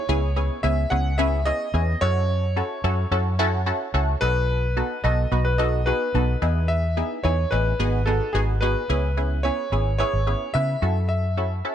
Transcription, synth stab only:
0.09 B3 C#4 E4 G#4
0.36 B3 C#4 E4 G#4
0.64 B3 C#4 E4 G#4
0.91 B3 C#4 E4 G#4
1.18 B3 C#4 E4 G#4
1.46 B3 C#4 E4 G#4
1.74 B3 C#4 E4 G#4
2.02 C#4 E4 F#4 A4
2.56 C#4 E4 F#4 A4
2.84 C#4 E4 F#4 A4
3.12 C#4 E4 F#4 A4
3.39 C#4 E4 F#4 A4
3.66 C#4 E4 F#4 A4
3.94 C#4 E4 F#4 A4
4.21 B3 D#4 F#4 A4
4.77 B3 D#4 F#4 A4
5.04 B3 D#4 F#4 A4
5.32 B3 D#4 F#4 B4
5.59 B3 D#4 F#4 A4
5.87 B3 D#4 F#4 G#4
6.14 B3 D#4 F#4 A4
6.42 B3 D#4 E4 G#4
6.97 B3 D#4 E4 G#4
7.24 B3 D#4 E4 G#4
7.52 B3 D#4 E4 G#4
7.79 B3 D#4 F#4 G#4
8.07 B3 D#4 F#4 G#4
8.35 B3 D#4 F#4 G#4
8.62 B3 D#4 F#4 G#4
8.89 B3 C#4 E4 G#4
9.17 B3 C#4 E4 G#4
9.44 B3 C#4 E4 G#4
9.72 B3 C#4 E4 G#4
9.99 B3 C#4 E4 G#4
10.27 B3 C#4 E4 G#4
10.54 B3 C#4 E4 B4
10.82 C#4 E4 F#4 A4
11.37 C#4 E4 F#4 A4
11.65 C#4 E4 F#4 A4

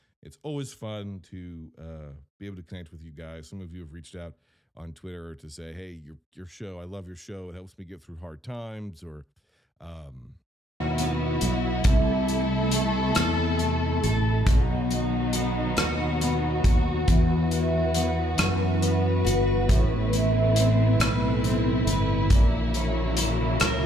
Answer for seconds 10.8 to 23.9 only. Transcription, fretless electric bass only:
Already playing: D#2
11.42 B1
11.84 C2
13.16 E2
14.04 A1
14.47 B1
15.77 D#2
16.65 D#2
17.09 E2
18.39 F#2
19.25 G1
19.69 A1
20.99 B1
21.87 G1
22.30 A#1
23.61 C#2

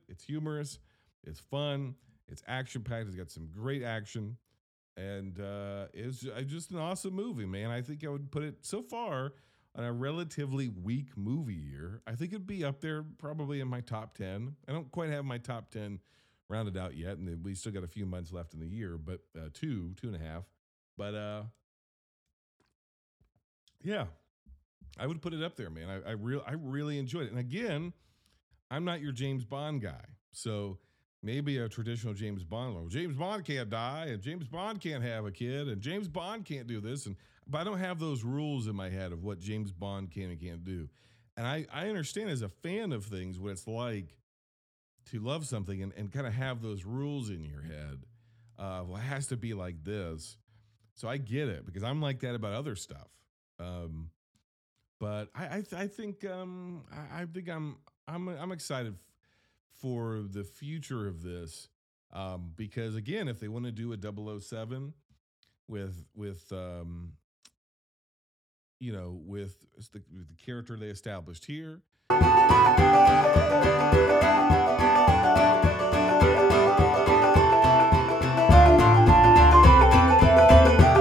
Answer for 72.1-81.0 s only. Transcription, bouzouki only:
72.10 D3 B3 F#4
72.21 A2 D3 B3 F#4
72.37 D3 B3 F#4
72.49 A2 D3 B3 F#4
72.65 D3 B3 F#4
72.77 G2 D3 B3 D4
72.93 D3 B3 D4
73.05 G2 D3 B3 D4
73.21 D3 B3 D4
73.33 G2 D3 B3 D4
73.49 D3 B3 D4
73.61 G2 D3 B3 D4
73.79 D3 B3 D4
73.92 G2 E3 B3 D4
74.07 E3 B3 D4
74.21 G2 E3 B3 D4
74.37 E3 B3 D4
74.50 G2 E3 B3 D4
74.66 E3 B3 D4
74.79 G2 E3 B3 D4
74.95 E3 B3 D4
75.07 A2 F#3 A3 D4
75.23 F#3 A3 D4
75.35 A2 F#3 A3 D4
75.51 F#3 A3 D4
75.62 A2 F#3 A3 D4
75.79 F#3 A3 D4
75.92 A2 F#3 A3 D4
76.08 F#3 A3 D4
76.20 A2 G3 B3 D4
76.36 G3 B3 D4
76.50 A2 G3 B3 D4
76.66 G3 B3 D4
76.77 A2 G3 B3 D4
76.94 G3 B3 D4
77.06 A2 G3 B3 D4
77.22 G3 B3 D4
77.34 C3 E3 A3 E4
77.50 E3 A3 E4
77.62 C3 E3 A3 E4
77.80 E3 A3 E4
77.92 C3 E3 A3 E4
78.09 E3 A3 E4
78.22 C3 E3 A3 E4
78.37 E3 A3 E4
78.50 A2 D3 D4 F4
78.66 D3 D4 F4
78.78 A2 D3 D4 F4
78.94 D3 D4 F4
79.06 A2 D3 D4 F4
79.24 D3 D4 F4
79.35 A2 D3 D4 F4
79.51 D3 D4 F4
79.63 E3 C4 A4 B4
79.79 C4 A4 B4
79.91 E3 C4 A4 B4
80.08 C4 A4 B4
80.19 E3 C4 A4 B4
80.36 C4 A4 B4
80.49 E3 C4 A4 B4
80.65 C4 A4 B4
80.79 B2 D3 E4 G4
80.95 E4 G4

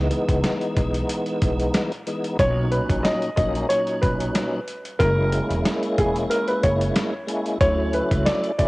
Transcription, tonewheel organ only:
0.09 E3 G#3 B3 D#4
2.07 E3 G#3 B3 D#4
2.39 A#2 F#3 C#4 D#4
3.36 F#3 A#3 C#4 D#4
3.69 A#2 F#3 C#4 D#4
4.99 G#3 A#3 C#4 E4
5.31 G#3 A#3 C#4 E4
7.27 G#3 A#3 C#4 E4
7.61 F#3 A3 C#4 E4
8.59 F#3 A3 C#4 E4

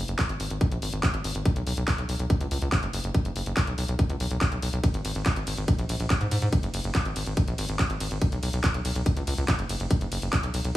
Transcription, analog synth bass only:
0.08 F#1
0.29 G#1
0.40 G#1
0.50 G#1
0.72 A#1
0.82 G#1
0.93 G#1
1.14 G#1
1.24 G#1
1.35 G#1
1.56 B1
1.67 B1
1.77 B1
1.98 B1
2.09 B1
2.19 B1
2.41 C#2
2.51 C#2
2.62 C#2
2.83 F#1
2.93 F#1
3.04 F#1
3.25 F#1
3.36 F#1
3.46 F#1
3.67 B1
3.78 B1
3.88 B1
4.10 C#2
4.20 B1
4.31 B1
4.52 B1
4.62 B1
4.73 B1
4.94 G#1
5.05 G#1
5.15 G#1
5.36 G#1
5.47 G#1
5.57 G#1
5.79 A#1
5.89 A#1
6.00 A#1
6.21 G#2
6.31 G#2
6.42 G#2
6.63 F#1
6.74 F#1
6.84 F#1
7.05 G#1
7.16 G#1
7.26 G#1
7.48 A#1
7.58 G#1
7.69 G#1
7.90 G#1
8.00 G#1
8.11 G#1
8.32 B1
8.43 B1
8.53 B1
8.74 B1
8.85 B1
8.95 B1
9.17 C#2
9.27 C#2
9.38 C#2
9.59 F#1
9.69 F#1
9.80 F#1
10.01 F#1
10.12 F#1
10.22 F#1
10.43 B1
10.54 B1
10.65 B1

